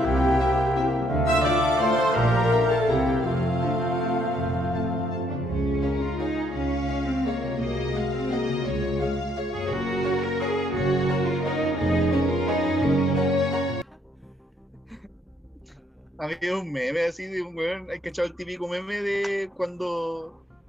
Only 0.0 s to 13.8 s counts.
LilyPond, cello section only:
\new Staff \with { instrumentName = "Cello section" } { \time 3/4 \key f \major \tempo 4 = 169 c4 r2 | d4 r2 | bes,4 r4 c4 | f,4 d8 c4 bes,8~ |
bes,8 a,4 g,4 <f, d'>8 | \key des \major des'4. f'8 ees'4 | des'4. c'8 bes4 | bes4 aes8 c'8 bes4 |
aes2 r8 aes'8 | ges'4. bes'8 aes'4 | ges'4. f'8 ees'4 | ees'4 des'8 f'8 ees'4 |
des'2 r4 | }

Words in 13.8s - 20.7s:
Había un meme así de un weón, hay que echar el típico meme de cuando